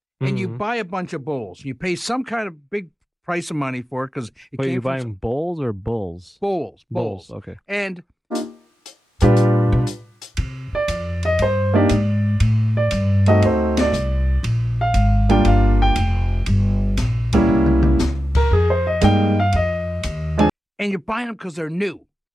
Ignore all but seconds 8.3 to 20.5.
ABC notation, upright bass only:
X:1
M:4/4
L:1/8
Q:"Swing" 1/4=118
K:Bbmix
V:1 name="Upright bass" clef=bass
z3 B,,2 =B,, z2 | [K:Cm] C, z F,,2 G,,2 A,,2 | =A,,2 G,,2 D,,2 C,,2 | B,,,2 A,,,2 G,,,2 F,,,2 |
G,,,2 B,,,2 C,,2 _D,,2 | F,,2 G,,2 F,,2 E,,2 |]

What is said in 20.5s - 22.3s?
and you're buying them because they're new,